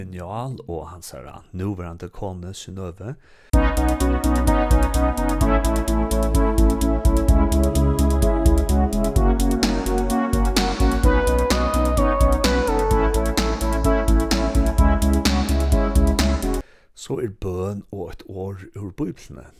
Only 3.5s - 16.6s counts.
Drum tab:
HH |x-xxx-xxx-xxx-xx|x-xxx-xxx-xxx-xx|x-xxx-xxx-xxx-xx|x-xxx-xxx-xxx-xx|
SD |----------------|----------------|----------------|----o-------o---|
BD |o-------o-o-----|o-------o-o---o-|o-------o-o-----|o---------o---o-|

HH |x-xxx-xxx-xxx-xx|x-xxx-xxx-xxx-xx|x-xxx-xxx-xxx-xx|
SD |----o-------o---|----o-------o---|----o-------o---|
BD |o-------o-o-----|o-------o-o---o-|o-------o-o-----|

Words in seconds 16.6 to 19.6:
så er bøn og et år ur bøyblene,